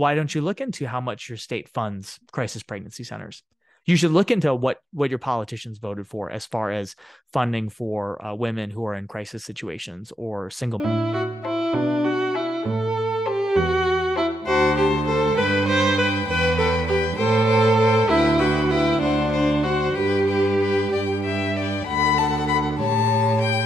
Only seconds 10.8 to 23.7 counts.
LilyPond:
<<
  \new Staff \with { instrumentName = "Violin" } { \time 6/8 \key g \major \tempo 4. = 66 r4 a''8 r4 gis''8 | r4 a''8 r4 a''8 | a''8 a''8 a''8 g''8 g''8 g''8 | g''8 g''8 g''8 g''8 g''8 g''8 |
g''8 g''8 g''8 fis''8 fis''8 fis''8 | g''8 g''8 g''8 g''8 g''8 g''8 | \key d \major b''8 a''8 b''8 a''4 g''8 | }
  \new Staff \with { instrumentName = "Violin" } { \time 6/8 \key g \major r4 c''8 r4 e''8 | r4 c''8 r4 c''8 | c''8 c''8 c''8 b'8 b'8 b'8 | b'8 b'8 b'8 c''8 c''8 c''8 |
b'8 b'8 b'8 c''8 c''8 c''8 | b'8 b'8 b'8 d''8 e''8 d''8 | \key d \major fis''4. cis''4. | }
  \new Staff \with { instrumentName = "Viola" } { \time 6/8 \key g \major e'8 fis'8 e'8 d'8 fis'8 e'8 | a'4 g'8 fis'4 e'8 | fis'8 g'8 a'8 b'8 c''8 b'8 | b'8 a'8 g'8 a'4. |
e'8 fis'8 e'8 d'4 fis'8 | g'2~ g'8 r8 | \key d \major a'4. g'4. | }
  \new Staff \with { instrumentName = "Cello" } { \clef bass \time 6/8 \key g \major a,4. b,4. | a,4. e,4. | d,4. g,4. | e,4. a,4. |
d,4. d,4. | g,4. g,4. | \key d \major d,4. a,4. | }
>>